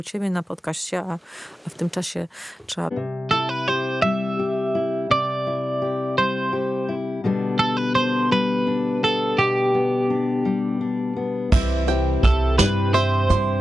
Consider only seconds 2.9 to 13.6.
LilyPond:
<<
  \new Staff \with { instrumentName = "Five-string banjo" } { \time 6/8 \key c \lydian \tempo 4. = 56 r2. | r2. | r2. | r2. |
e''8 g''8 e''4 e''8 c'''8 | }
  \new Staff \with { instrumentName = "Clean electric guitar" } { \time 6/8 \key c \lydian r8 a'16 b'16 c''8 e''4. | d''4. c''4 r8 | r8 a'16 b'16 c''8 b'4 a'8 | g'2~ g'8 r8 |
r4 a'8 b'8 c''4 | }
  \new Staff \with { instrumentName = "Steel-string acoustic guitar" } { \time 6/8 \key c \lydian r2. | r2. | r2. | r2. |
<c g c' e' g' c''>8 <c' e' g' c''>8 <c' e' g' c''>8 <c g c' e' g'>8 <c' e' g' c''>8 <c' e' g' c''>8 | }
  \new Staff \with { instrumentName = "Steel-string acoustic guitar" } { \time 6/8 \key c \lydian << { g8 e'8 g'8 g8 g'8 e'8 | r8 e'8 g'8 g8 g'8 e'8 | <d g b d'>4 d'8 g8 d'8 b8~ | b8 b8 d'8 g8 d'8 b8 |
<e g e' g'>8 e'8 g'8 g8 g'8 e'8 | } \\ { c2. | c2. | b,2. | b,2. |
c2. | } >> }
  \new Staff \with { instrumentName = "Upright bass" } { \clef bass \time 6/8 \key c \lydian r2. | r2. | r2. | r2. |
c,4 c,8 g,4 g,8 | }
  \new DrumStaff \with { instrumentName = "Drums" } \drummode { \time 6/8 r4. r4. | r4. r4. | r4. r4. | r4. r4. |
<cymc bd>8 hh8 <hh bd>8 <hh sn>8 hh8 hh8 | }
>>